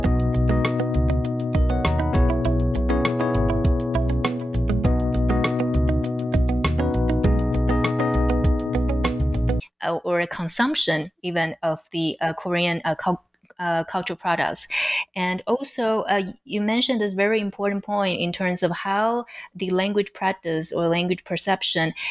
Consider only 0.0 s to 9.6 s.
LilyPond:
<<
  \new Staff \with { instrumentName = "Tine electric piano" } { \time 4/4 \key b \major \tempo 4 = 100 << { r2 r8 <ais' dis''>16 <cis'' fis''>16 <dis'' ais''>16 <fis'' b''>8 r16 | r1 | r1 | r1 | } \\ { <b dis' fis' dis''>8 r16 <b dis' fis' dis''>4~ <b dis' fis' dis''>16 r4. <b e' gis' cis''>8~ | <b e' gis' cis''>8 r16 <b e' gis' cis''>16 r16 <b e' gis' cis''>4~ <b e' gis' cis''>16 r4. | <b dis' fis' dis''>8 r16 <b dis' fis' dis''>4~ <b dis' fis' dis''>16 r4 r16 <b dis' fis' b'>8 r16 | <b dis' gis' dis''>8 r16 <b dis' gis' dis''>16 r16 <b dis' gis' dis''>4~ <b dis' gis' dis''>16 r4. | } >> }
  \new Staff \with { instrumentName = "Tine electric piano" } { \clef bass \time 4/4 \key b \major b,4. r2 b,8~ | b,4 r2. | b,4. r2 r8 | b,4. r2 r8 | }
  \new Staff \with { instrumentName = "Clean electric guitar" } { \time 4/4 \key b \major b16 r8 gis16 r16 b16 r16 dis'16 r8 dis'16 b16 r16 dis'16 r16 e'16 | e'16 r8 cis'16 r16 dis'16 r16 e'16 r8 e'16 cis'16 b16 r8 gis16 | b16 r8 gis16 r16 b16 r16 dis'16 r8 dis'16 b16 r16 cis'16 r16 dis'16 | gis16 r8 b16 r16 cis'16 r16 b16 r8 b16 cis'16 b16 r8 b16 | }
  \new Staff \with { instrumentName = "Fingered electric bass" } { \clef bass \time 4/4 \key b \major b,,8 b,,8 r8 cis,8 r8 b,,8 dis,8 b,,8 | b,,8 b,,8 r8 gis,,8 r8 b,,8 r8 ais,,8 | b,,8 b,,8 r8 cis,8 r8 b,,8 dis,8 ais,,8 | b,,8 b,,8 r8 b,,8 b,8 b,,8. cis,16 ais,,8 | }
  \new DrumStaff \with { instrumentName = "Drums" } \drummode { \time 4/4 <hh bd>16 hh16 hh16 hh16 <hh ss>16 hh16 hh16 hh16 hh16 hh16 <hh bd>16 hh16 <hh ss>16 hh16 <hh bd>16 hh16 | hh16 hh16 hh16 hh16 <hh ss>16 hh16 hh16 hh16 <hh bd>16 hh16 hh16 hh16 <hh ss>16 hh16 hh16 hh16 | <hh bd>16 hh16 hh16 hh16 <hh ss>16 hh16 hh16 hh16 hh16 hh16 <hh bd>16 hh16 <hh ss>16 hh16 hh16 hh16 | <hh bd>16 hh16 hh16 hh16 <hh ss>16 hh16 hh16 hh16 <hh bd>16 hh16 hh16 hh16 <hh ss>16 hh16 hh16 hh16 | }
>>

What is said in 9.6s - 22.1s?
uh, or consumption even of the uh, Korean uh, uh, cultural products. And also, uh, you mentioned this very important point in terms of how the language practice or language perception